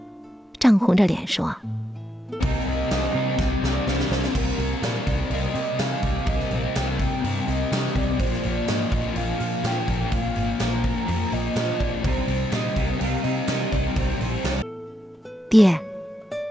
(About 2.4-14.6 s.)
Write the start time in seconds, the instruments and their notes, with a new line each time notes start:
Already playing: clean electric guitar D#4 G4
2.42 picked electric bass C2, distorted electric guitar C3 G3 C4, clean electric guitar A#3, overdriven electric guitar D#4, soft synth lead D#5, kick, open hi-hat
2.66 picked electric bass C2, distorted electric guitar G3 C4, clean electric guitar A#3
2.88 picked electric bass C2, distorted electric guitar C3 G3 C4, clean electric guitar G4, snare, open hi-hat
3.13 picked electric bass C3, overdriven electric guitar C3 D#4, distorted electric guitar G3 C4, clean electric guitar D#4
3.37 picked electric bass C2, distorted electric guitar C3 G3 C4, clean electric guitar G4, kick, snare
3.61 picked electric bass C2, distorted electric guitar C4, clean electric guitar D#4, soft synth lead D5, snare
3.66 distorted electric guitar G3
3.87 picked electric bass C2, distorted electric guitar C3 G3 C4, clean electric guitar A#3, snare
4.00 snare
4.10 picked electric bass C2, distorted electric guitar G3 C4, clean electric guitar A#3, soft synth lead C5, snare
4.24 snare
4.34 picked electric bass C2, distorted electric guitar C3 G3 C4, clean electric guitar A#3, soft synth lead A#4, kick, crash
4.58 picked electric bass C2, clean electric guitar A#3, distorted electric guitar C4, open hi-hat
4.62 distorted electric guitar G3
4.82 picked electric bass A#2, distorted electric guitar C3 G3 C4, clean electric guitar A#3, soft synth lead D5, snare, open hi-hat
5.06 picked electric bass C2, distorted electric guitar G3 C4, clean electric guitar D#4, kick, open hi-hat
5.30 picked electric bass C2, distorted electric guitar C3 G3, clean electric guitar A#3, soft synth lead D#5, open hi-hat
5.34 distorted electric guitar C4
5.54 picked electric bass C3, distorted electric guitar G3 C4, clean electric guitar G4, open hi-hat
5.78 distorted electric guitar C3 G3 C4, picked electric bass C3, clean electric guitar D#4, soft synth lead F5, snare, open hi-hat
6.02 picked electric bass C2, distorted electric guitar G3 C4, clean electric guitar G4, kick, open hi-hat
6.26 picked electric bass C2, distorted electric guitar C3 G3 C4, clean electric guitar A#3, soft synth lead D#5, kick, open hi-hat
6.40 snare
6.50 picked electric bass A#1, clean electric guitar A#3, distorted electric guitar C4, open hi-hat
6.55 distorted electric guitar G3
6.75 picked electric bass C2, distorted electric guitar C3 G3 C4, clean electric guitar A#3, soft synth lead G5, snare, open hi-hat
6.98 distorted electric guitar G3 C4, clean electric guitar D#4, kick, open hi-hat
7.22 picked electric bass G2, distorted electric guitar C3 G3 C4, clean electric guitar A#3, open hi-hat
7.46 picked electric bass C2, distorted electric guitar G3 C4, clean electric guitar G4, soft synth lead D#5, open hi-hat
7.71 distorted electric guitar C3 G3 C4, picked electric bass C3, clean electric guitar D#4, snare, open hi-hat
7.95 picked electric bass C2, distorted electric guitar G3 C4, clean electric guitar G4, soft synth lead D5, kick, open hi-hat
8.19 picked electric bass A#1, distorted electric guitar A#2 F3 A#3, clean electric guitar F3, soft synth lead C5, kick, open hi-hat
8.33 snare
8.42 picked electric bass A#1, clean electric guitar F3, distorted electric guitar F3 A#3, soft synth lead D5, open hi-hat
8.66 picked electric bass G#2, distorted electric guitar A#2 F3 A#3, clean electric guitar F3, soft synth lead D#5, snare, open hi-hat
8.90 picked electric bass A#1, distorted electric guitar F3 A#3, clean electric guitar C4, kick, open hi-hat
9.14 picked electric bass A#1, distorted electric guitar A#2 F3 A#3, clean electric guitar F3, soft synth lead F5, open hi-hat
9.38 picked electric bass A#2, distorted electric guitar A#3, clean electric guitar D4, open hi-hat
9.42 distorted electric guitar F3
9.63 distorted electric guitar A#2 F3 A#3, picked electric bass A#2, clean electric guitar C4, soft synth lead G5, snare, open hi-hat
9.87 picked electric bass A#1, distorted electric guitar F3 A#3, clean electric guitar D4, kick, open hi-hat
10.12 picked electric bass A#1, distorted electric guitar A#2 F3 A#3, clean electric guitar F3, soft synth lead F5, kick, open hi-hat
10.36 picked electric bass G#1, clean electric guitar F3, distorted electric guitar A#3, open hi-hat
10.40 distorted electric guitar F3
10.59 picked electric bass A#1, distorted electric guitar A#2 F3 A#3, clean electric guitar F3, soft synth lead A#5, snare, open hi-hat
10.84 distorted electric guitar F3 A#3, clean electric guitar C4, kick, open hi-hat
11.08 picked electric bass F2, distorted electric guitar A#2 F3 A#3, clean electric guitar F3, open hi-hat
11.31 picked electric bass A#1, distorted electric guitar A#3, soft synth lead D#5, open hi-hat
11.35 distorted electric guitar F3
11.56 picked electric bass A#2, distorted electric guitar A#2 F3 A#3, clean electric guitar C4, snare, open hi-hat
11.79 picked electric bass A#1, distorted electric guitar A#3, clean electric guitar D4, soft synth lead D5, kick, open hi-hat
11.84 distorted electric guitar F3
12.03 picked electric bass C2, distorted electric guitar C3 G3 C4, clean electric guitar G3, soft synth lead C5, kick, open hi-hat
12.07 overdriven electric guitar D#4
12.28 picked electric bass C2, clean electric guitar G3, distorted electric guitar G3 C4, overdriven electric guitar D#4, open hi-hat
12.51 picked electric bass A#2, distorted electric guitar C3 G3, clean electric guitar G3, overdriven electric guitar D#4, soft synth lead D#5, snare, open hi-hat
12.55 distorted electric guitar C4
12.75 picked electric bass C2, distorted electric guitar G3 C4, clean electric guitar A#3, overdriven electric guitar D#4, kick, open hi-hat
12.79 overdriven electric guitar C4
12.98 picked electric bass C2, distorted electric guitar C3 G3 C4, clean electric guitar G3, soft synth lead F5, open hi-hat
13.04 overdriven electric guitar D#4
13.23 picked electric bass C3, distorted electric guitar G3 C4, overdriven electric guitar D#4, clean electric guitar D#4, soft synth lead D#5, open hi-hat
13.47 distorted electric guitar C3 G3 C4, picked electric bass C3, clean electric guitar A#3, snare, open hi-hat
13.53 overdriven electric guitar D#4
13.72 picked electric bass C2, distorted electric guitar G3 C4, overdriven electric guitar D#4, clean electric guitar D#4, soft synth lead D5, kick, open hi-hat
13.96 picked electric bass C2, distorted electric guitar C3 G3 C4, clean electric guitar G3, overdriven electric guitar D#4, soft synth lead C5, kick, open hi-hat
14.20 picked electric bass A#1, clean electric guitar G3, distorted electric guitar C4, overdriven electric guitar D#4, open hi-hat
14.24 distorted electric guitar G3
14.44 picked electric bass C2, distorted electric guitar C3 G3 C4, clean electric guitar G3, overdriven electric guitar D#4, soft synth lead D#5, snare, open hi-hat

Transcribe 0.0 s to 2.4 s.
涨红着脸说